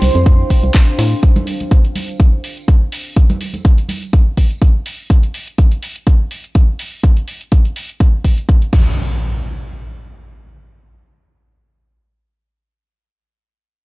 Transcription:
Already playing: D4 C5 F5 C6
0.02 C2, open hi-hat, tambourine, high conga
0.15 F2 A5, closed hi-hat, tambourine
0.26 kick, closed hi-hat, tambourine
0.50 kick, open hi-hat, tambourine
0.63 C2, closed hi-hat, tambourine
0.74 kick, snare, clap, closed hi-hat, open hi-hat, tambourine
0.99 A2, snare, open hi-hat, tambourine
1.12 tambourine
1.23 kick, closed hi-hat, tambourine
1.36 closed hi-hat, high conga
1.47 open hi-hat, tambourine
1.60 closed hi-hat, tambourine, high conga
1.71 kick, closed hi-hat, tambourine
1.85 closed hi-hat
1.95 open hi-hat, tambourine, high conga
2.09 closed hi-hat, tambourine
2.20 kick, closed hi-hat
2.44 open hi-hat, tambourine
2.57 closed hi-hat, tambourine
2.68 kick, closed hi-hat, tambourine
2.92 open hi-hat, tambourine
3.05 tambourine
3.16 kick, closed hi-hat, tambourine
3.30 closed hi-hat, high conga
3.40 open hi-hat, tambourine
3.54 closed hi-hat, tambourine, high conga
3.65 kick, closed hi-hat
3.78 closed hi-hat
3.89 open hi-hat, tambourine, high conga
4.02 closed hi-hat, tambourine
4.13 kick, closed hi-hat, tambourine
4.37 kick, open hi-hat, tambourine
4.50 closed hi-hat, tambourine
4.62 kick, closed hi-hat
4.86 open hi-hat, tambourine
4.99 tambourine
5.10 kick, closed hi-hat
5.23 closed hi-hat
5.34 open hi-hat
5.47 closed hi-hat
5.58 kick, closed hi-hat
5.72 closed hi-hat
5.82 open hi-hat
5.96 closed hi-hat
6.07 kick, closed hi-hat
6.31 open hi-hat
6.44 closed hi-hat
6.55 kick, closed hi-hat
6.79 open hi-hat
7.03 kick, closed hi-hat
7.17 closed hi-hat
7.28 open hi-hat
7.41 closed hi-hat
7.52 kick, closed hi-hat
7.65 closed hi-hat
7.76 open hi-hat
7.89 closed hi-hat
8.00 kick, closed hi-hat
8.24 kick, open hi-hat
8.38 closed hi-hat
8.49 kick, closed hi-hat
8.62 closed hi-hat
8.73 kick, crash, impact

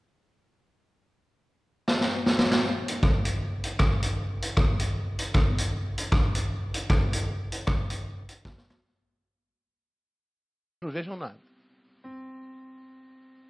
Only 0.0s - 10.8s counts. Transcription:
1.88 snare
2.01 snare
2.26 snare
2.39 snare
2.52 snare
2.88 closed hi-hat
3.03 kick, cross-stick
3.25 closed hi-hat
3.64 closed hi-hat
3.79 kick, cross-stick
4.03 closed hi-hat
4.42 closed hi-hat
4.57 kick, cross-stick
4.80 closed hi-hat
5.19 closed hi-hat
5.34 kick, cross-stick
5.58 closed hi-hat
5.98 closed hi-hat
6.12 kick, cross-stick
6.35 closed hi-hat
6.74 closed hi-hat
6.90 kick, cross-stick
7.13 closed hi-hat
7.52 closed hi-hat
7.67 kick, cross-stick
7.90 closed hi-hat
8.29 closed hi-hat
8.45 kick, snare
8.58 snare
8.70 snare

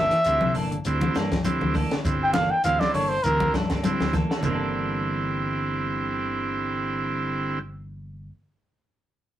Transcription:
Already playing: E3 A#3 D4 A4 E5
0.11 E3, snare, closed hi-hat
0.24 D2 D3 G3 C4 E4, closed hi-hat, high conga, shekere
0.41 C3, high conga
0.55 G1 E3 A#3 D4 A4, open hi-hat, shekere
0.71 D3, closed hi-hat
0.85 D2 D3 G3 C4 E4, closed hi-hat, high conga, shekere
1.01 E3, high conga
1.15 G2 E3 A#3 D4 A4, snare, closed hi-hat, shekere
1.32 G1 F3, kick, snare, closed hi-hat
1.45 D3 G3 C4 E4, closed hi-hat, high conga, shekere
1.61 D2 E3, high conga
1.74 E3 A#3 D4 A4, kick, open hi-hat, high conga, shekere
1.91 D3, muted fingered electric bass stroke, snare, closed hi-hat
2.04 G1 D3 G3 C4 E4, kick, closed hi-hat, high conga, shekere
2.23 G5
2.33 E3 A#3 D4 A4 F5, snare, closed hi-hat, high conga, shekere
2.51 G5
2.64 D2 D3 E3 G3 C4 E4 F5, closed hi-hat, high conga, shekere
2.80 D5, snare, high conga
2.94 G1 D3 E3 A#3 D4 A4 C#5, open hi-hat, shekere
3.09 C5
3.23 D2 D3 E3 G3 C4 E4 A#4, closed hi-hat, high conga, shekere
3.40 kick, high conga
3.54 G2 E3 F3 D4 A4, muted clean electric guitar stroke, kick, snare, closed hi-hat, shekere
3.70 G1 A#3 D4 A4, kick, snare, closed hi-hat
3.83 D3 G3 C4 E4, closed hi-hat, high conga, shekere
4.00 D2, snare, high conga
4.13 E3 A#3 A4, kick, snare, closed hi-hat, high conga, shekere
4.30 A#3 D4 A4, muted fingered electric bass stroke, snare
4.38 E3
4.43 G1 G2 D3 G3 A#3 C4 E4, low conga, shekere
4.50 D4
4.55 A4

